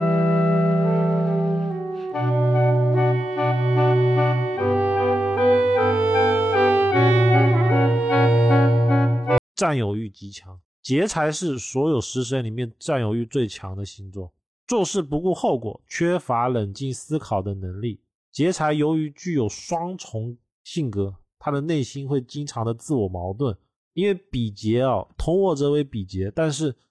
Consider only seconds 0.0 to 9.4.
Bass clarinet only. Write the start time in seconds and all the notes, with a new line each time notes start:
Already playing: E3
2.12 B2
3.35 B2
4.55 G2
5.75 G2
6.92 A#2
8.09 A#2
9.27 B2